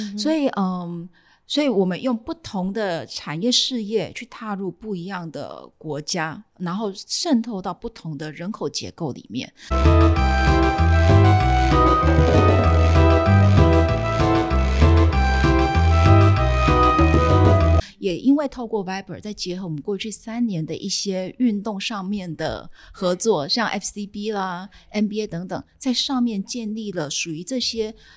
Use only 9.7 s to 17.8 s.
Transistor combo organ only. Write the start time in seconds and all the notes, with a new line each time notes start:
9.85 E4 A4 D#5
10.47 E4 G4 C5
11.09 E4 G4 C5
11.71 D#4 F#4 B4
12.33 D#4 F#4 A4
12.95 E4 G4 B4
13.57 E4 G4 B4
14.20 E4 A4 C5
14.81 E4 A4 C5
15.44 E4 G4 C5
16.06 E4 G4 D#5
16.67 D#4 F#4 B4
17.30 D#4 F#4 B4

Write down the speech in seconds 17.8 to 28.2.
也因为透过 Viber，再结合我们过去三年的一些运动上面的合作，像 FCB 啦、NBA 等等，在上面建立了属于这些。